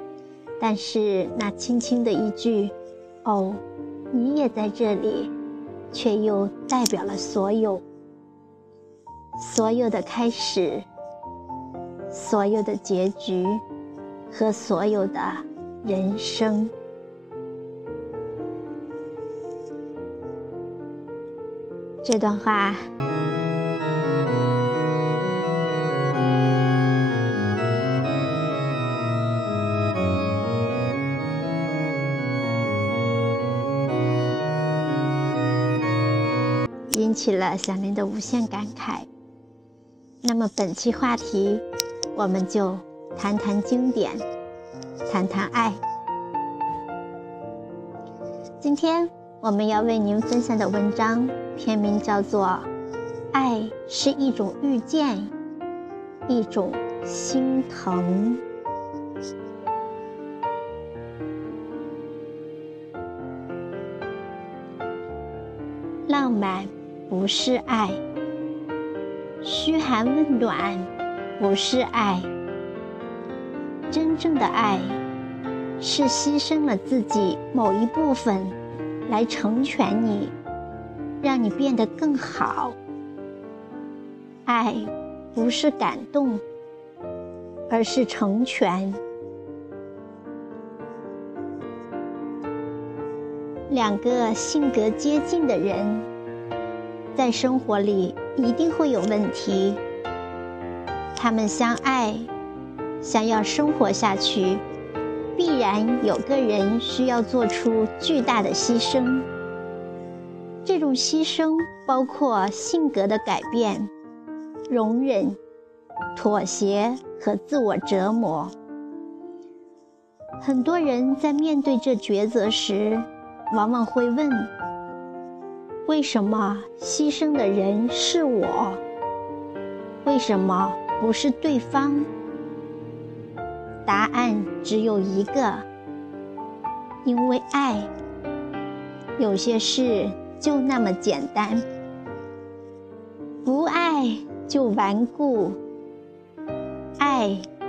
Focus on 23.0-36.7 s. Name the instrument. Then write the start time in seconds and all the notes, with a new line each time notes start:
pipe organ
Already playing: E4 G#4
23.08 D#3
23.31 E3
23.80 D#3 A#4
24.03 C#3
24.26 B2 F#4 B4
24.73 D#3
25.20 F#3
25.43 E3
25.67 D#3
25.90 C#3
26.13 C3 F#4 G#4
27.10 A#2
27.33 G#2
27.57 A#2 E5
27.80 C3
28.03 C#3 E4 D#5
28.27 D#3
28.51 C#3
28.73 B2
28.97 A#2
29.46 G#2
29.95 F#2 C#4 D#5
30.19 G#2
30.43 A#2
30.69 B2
30.93 C#3 C#5
31.18 D#3
31.42 E3
31.67 D#3
31.93 C#3
32.18 B2
32.42 A#2
32.66 G#2
32.91 A#2
33.39 B2
33.64 C#3
33.88 B2 D#4 F#4
34.38 D#3
34.87 C#3
35.34 B2 D#5
35.81 A#2 C#5
36.30 B2